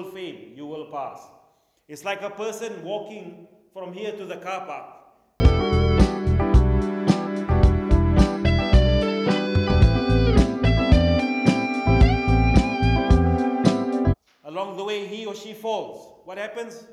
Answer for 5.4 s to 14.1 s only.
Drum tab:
HH |x-x-x-x-x-x-x-x-|x-x-x-x-x-x-----|x-x-x-x-x-x-x-x-|x-x-x-x-x-x-x-x-|
TB |----x-------x---|----x-----------|----x-------x---|----x-------x---|
SD |----o-------o---|----o-------o---|----o-------o---|----o-------o---|
T2 |----------------|--------------o-|----------------|----------------|
FT |----------------|---------------o|----------------|----------------|
BD |o---o---o-------|o-o-o---o-------|o---o---o-------|o---o---o-------|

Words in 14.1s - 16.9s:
Along the way, he or she falls. What happens?